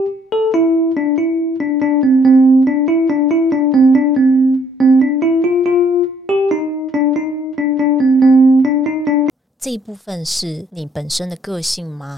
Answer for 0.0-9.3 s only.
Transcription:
tine electric piano
0.32 A4
0.54 E4
0.97 D4
1.18 E4
1.60 D4
1.82 D4
2.03 C4
2.25 C4
2.67 D4
2.88 E4
3.10 D4
3.31 E4
3.52 D4
3.74 C4
3.95 D4
4.16 C4
4.80 C4
5.01 D4
5.22 E4
5.44 F4
5.66 F4
6.29 G4
6.51 D#4
6.94 D4
7.16 D#4
7.58 D4
7.79 D4
8.00 C4
8.22 C4
8.65 D4
8.86 D#4
9.07 D4

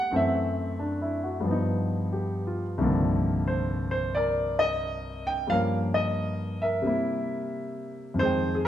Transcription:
grand piano
Already playing: A2 G3 A3 B3 C4 F#5
0.11 F#2 E3 A3 C4
0.16 E5
0.79 D4
1.02 E4
1.24 F#4
1.40 G2 F3
1.47 B3 D#4
2.13 G4
2.47 F4
2.78 C2 G2 D#3 F3 A#3
2.83 D3
3.48 C5
3.91 C5
4.15 A#4 D5
4.59 D#5
5.27 G5
5.47 G2 F3 A#3 F5
5.52 C#4 A#4
5.94 D#5
6.62 A#4 E5
6.82 C3 G3 A#3
6.87 E4
8.14 F2 D#3
8.19 G#3 G#4 C5
8.25 G5
8.55 G#4

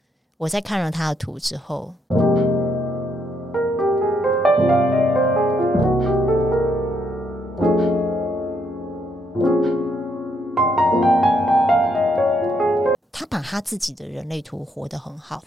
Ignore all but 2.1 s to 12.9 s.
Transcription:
grand piano
2.10 F2 C3 G#3
2.15 A#3 D#4
2.20 G4
3.54 A#4
3.79 G4
4.01 G#4
4.24 C5
4.45 D5
4.58 C3 G3 C4 F4
4.69 F5
4.92 D#5
5.16 C5
5.36 G#4
5.59 F4
5.74 C2 C3
5.80 A#3 D#4 F#4
6.06 G4
6.28 A4
6.52 A#4
7.58 F2 F3 A3 C#4 D#4
7.63 G#4
9.35 A#2 F3
9.41 C4 C#4
9.46 G#4
10.57 C6
10.78 A#5
10.91 F3 A#3 C4 F4
11.03 G5
11.23 G#5
11.48 G5
11.69 F5
11.95 D#5
12.18 C#5
12.41 F4
12.60 G#4
12.86 C5

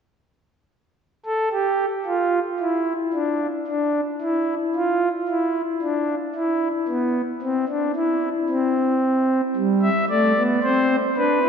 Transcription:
pipe organ
1.25 A4
1.52 G4
2.06 F4
2.60 E4
3.14 D4
3.67 D4
4.21 E4
4.75 F4
5.28 E4
5.82 D4
6.35 E4
6.88 B3
7.42 C4
7.69 D4
7.95 E4
8.49 C4
9.56 G3
9.82 E5
10.10 A3 D5
10.37 B3
10.63 C4 C5
11.17 D4 B4
11.43 E4

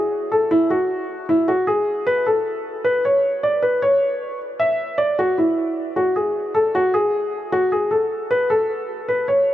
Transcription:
grand piano
Already playing: G#4
0.32 A4
0.51 E4
0.70 F#4
1.29 E4
1.48 F#4
1.67 G#4
2.07 B4
2.26 A4
2.85 B4
3.05 C#5
3.43 D5
3.62 B4
3.82 C#5
4.60 E5
4.98 D5
5.19 F#4
5.38 E4
5.96 F#4
6.16 G#4
6.55 A4
6.75 F#4
6.94 G#4
7.52 F#4
7.72 G#4
7.91 A4
8.31 B4
8.50 A4
9.08 B4
9.28 C#5

